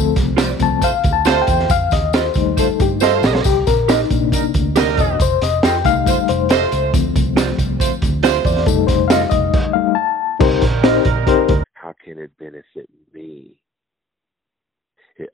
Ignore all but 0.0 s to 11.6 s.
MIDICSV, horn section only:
0, 0, Header, 1, 2, 480
1, 0, Start_track
1, 0, Tempo, 435414
1, 1876, Time_signature, 4, 2, 24, 8
1, 12834, End_track
2, 0, Start_track
2, 0, Title_t, "Horn section"
2, 0, Program_c, 0, 61
2, 902, Note_on_c, 0, 72, 84
2, 904, Note_on_c, 0, 57, 80
2, 908, Note_on_c, 0, 65, 68
2, 1008, Note_off_c, 0, 72, 0
2, 1010, Note_off_c, 0, 57, 0
2, 1012, Note_off_c, 0, 65, 0
2, 1379, Note_on_c, 0, 57, 98
2, 1380, Note_on_c, 0, 72, 106
2, 1384, Note_on_c, 0, 65, 93
2, 1844, Note_off_c, 0, 57, 0
2, 1845, Note_off_c, 0, 72, 0
2, 1847, Note_off_c, 0, 65, 0
2, 2831, Note_on_c, 0, 57, 76
2, 2833, Note_on_c, 0, 72, 93
2, 2842, Note_on_c, 0, 65, 80
2, 2937, Note_off_c, 0, 57, 0
2, 2939, Note_off_c, 0, 72, 0
2, 2943, Note_off_c, 0, 65, 0
2, 3319, Note_on_c, 0, 72, 103
2, 3322, Note_on_c, 0, 65, 99
2, 3327, Note_on_c, 0, 57, 91
2, 3778, Note_off_c, 0, 72, 0
2, 3780, Note_off_c, 0, 65, 0
2, 3782, Note_off_c, 0, 57, 0
2, 4773, Note_on_c, 0, 55, 76
2, 4778, Note_on_c, 0, 63, 76
2, 4778, Note_on_c, 0, 70, 78
2, 4872, Note_off_c, 0, 55, 0
2, 4875, Note_off_c, 0, 63, 0
2, 4875, Note_off_c, 0, 70, 0
2, 5253, Note_on_c, 0, 63, 94
2, 5255, Note_on_c, 0, 70, 105
2, 5258, Note_on_c, 0, 55, 89
2, 5706, Note_off_c, 0, 63, 0
2, 5707, Note_off_c, 0, 70, 0
2, 5709, Note_off_c, 0, 55, 0
2, 6698, Note_on_c, 0, 65, 76
2, 6698, Note_on_c, 0, 72, 92
2, 6702, Note_on_c, 0, 57, 75
2, 6795, Note_off_c, 0, 65, 0
2, 6795, Note_off_c, 0, 72, 0
2, 6797, Note_off_c, 0, 57, 0
2, 7166, Note_on_c, 0, 72, 112
2, 7169, Note_on_c, 0, 65, 93
2, 7173, Note_on_c, 0, 57, 95
2, 7621, Note_off_c, 0, 72, 0
2, 7623, Note_off_c, 0, 65, 0
2, 7625, Note_off_c, 0, 57, 0
2, 8595, Note_on_c, 0, 65, 71
2, 8596, Note_on_c, 0, 57, 74
2, 8598, Note_on_c, 0, 72, 90
2, 8700, Note_off_c, 0, 65, 0
2, 8701, Note_off_c, 0, 57, 0
2, 8702, Note_off_c, 0, 72, 0
2, 9078, Note_on_c, 0, 65, 93
2, 9079, Note_on_c, 0, 72, 112
2, 9083, Note_on_c, 0, 57, 92
2, 9534, Note_off_c, 0, 65, 0
2, 9535, Note_off_c, 0, 72, 0
2, 9537, Note_off_c, 0, 57, 0
2, 11485, Note_on_c, 0, 63, 87
2, 11486, Note_on_c, 0, 55, 85
2, 11486, Note_on_c, 0, 70, 93
2, 12834, Note_off_c, 0, 55, 0
2, 12834, Note_off_c, 0, 63, 0
2, 12834, Note_off_c, 0, 70, 0
2, 12834, End_track
0, 0, End_of_file